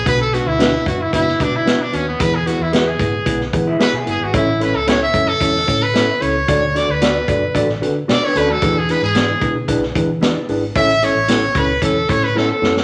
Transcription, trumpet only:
\new Staff \with { instrumentName = "Trumpet" } { \time 4/4 \key a \major \tempo 4 = 112 b'16 a'16 fis'16 e'8. fis'16 e'16 e'8 d'16 e'8 d'16 cis'16 b16 | b'16 gis'16 fis'16 e'16 fis'16 gis'4 r8. b'8 gis'16 fis'16 | e'8 b'16 a'16 cis''16 e''8 a'4 b'8. cis''8~ | cis''8 d''16 b'4. r8. d''16 cis''16 b'16 a'16~ |
a'16 gis'16 b'16 gis'4 r2 r16 | e''8 cis''4 b'8 a'8 cis''16 b'16 a'16 a'8 r16 | }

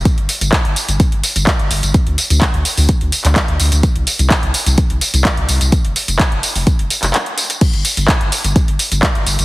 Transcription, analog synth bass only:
\new Staff \with { instrumentName = "Analog synth bass" } { \clef bass \time 4/4 \key c \dorian \tempo 4 = 127 r16 g,,16 r16 g,,16 r16 g,,16 r16 g,,16 r16 g,,16 r16 g,,16 r16 g,,16 g,,16 g,,16 | r16 d,16 r16 d,16 r16 d,16 r16 d,16 r16 d,16 r16 d,16 r16 d,16 d,16 d,16 | r16 c,16 r16 c,16 r16 c,16 r16 c,16 r16 c,16 r16 c,16 r16 c,16 c,16 c,16 | r16 f,,16 r16 f,,16 r16 f,,16 r16 f,,16 r16 f,,16 r16 f,,16 r4 |
r16 g,,16 r16 g,,16 r16 g,,16 r16 g,,16 r16 g,,16 r16 g,,16 r16 g,,16 g,,16 g,,16 | }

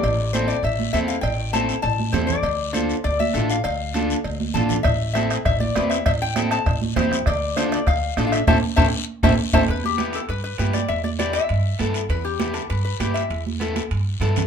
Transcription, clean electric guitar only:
\new Staff \with { instrumentName = "Clean electric guitar" } { \time 4/4 \key a \minor \tempo 4 = 199 r4 <c' e' a'>8 r4. <c' e' a'>8 r8 | r4 <c' e' a'>8 r4. <c' e' a'>8 r8 | r4 <d' f' a'>8 r4. <d' f' a'>8 r8 | r4 <d' f' a'>8 r4. <d' f' a'>8 r8 |
r4 <c' e' a'>8 r4. <c' e' b'>8 r8 | r4 <c' e' a'>8 r4. <c' e' g'>8 r8 | r4 <d' f' a'>8 r4. <d' f' a'>8 r8 | <c' e' a'>8 r8 <c' e' a'>8 r4 <c' e' a'>8 r8 <c' e' a'>8 |
r4 <b e' g'>8 r4. <b e' g'>8 r8 | r4 <b e' g'>8 r4. <b e' a'>8 r8 | r4 <b e' g'>8 r4. <b e' g'>8 r8 | r4 <b e' a'>8 r4. <b e' a'>8 r8 | }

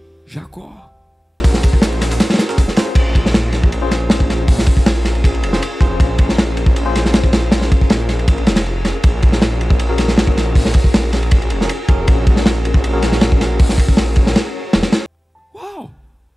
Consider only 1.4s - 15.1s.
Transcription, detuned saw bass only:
\new Staff \with { instrumentName = "Detuned saw bass" } { \clef bass \time 4/4 \key bes \minor \tempo 4 = 158 bes,,8 r8 bes,,4 r4 f,,8 r8 | bes,,4 bes,,4. bes,,4.~ | bes,,8 r8 bes,,4 bes,,8 f,,8 r8 f,,8 | bes,,4 bes,,4. bes,,4.~ |
bes,,8 r8 bes,,4 bes,,8 f,,4 f,,8 | bes,,4 bes,,4. bes,,4.~ | bes,,8 r8 bes,,4 bes,,8 f,,8 r8 f,,8 | bes,,4 bes,,4. bes,,4.~ |
bes,,8 r8 bes,,4 r4 f,,8 r8 | }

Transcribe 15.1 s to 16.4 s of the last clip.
Uau!